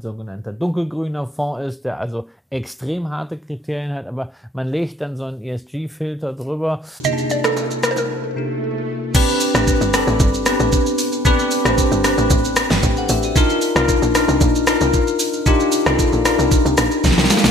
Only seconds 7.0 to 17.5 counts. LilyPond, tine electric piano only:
\new Staff \with { instrumentName = "Tine electric piano" } { \time 4/4 \key c \lydian \tempo 4 = 114 << { r1 | r1 | r2 r8. <b' g''>8 <a' fis''>16 <g' e''>16 <fis' d''>16~ | <fis' d''>16 r2. r8. |
r2. r16 <bes' g''>16 <a' f''>16 <g' ees''>16 | } \\ { <c bes d' ees' f' gis' a''>2~ <c bes d' ees' f' gis' a''>8 <c bes d' ees' f' g'>4. | <c' d' g' b'>8 r16 <c' d' g' b'>8 r16 <c' d' g' a'>8. r16 <b c' d' g' b'>4~ <b c' d' g' b'>16 r16 | <c' d' g' b'>8 r16 <c' d' g' c''>8 r16 <c' d' g' b'>8. r4. r16 | <d' ees' f' bes'>8 r16 <d' ees' f' bes'>8 r16 <d' ees' f' bes'>8. r16 <d' ees' f' bes'>4~ <d' ees' f' bes'>16 r16 |
<d' ees' f' g'>8 r16 <d' ees' f' a'>8 r16 <d' ees' f' bes'>8. r4. r16 | } >> }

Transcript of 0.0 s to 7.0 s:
sogenannter dunkelgrüner Fonds ist, der also extrem harte Kriterien hat, aber man legt dann so einen ESG-Filter drüber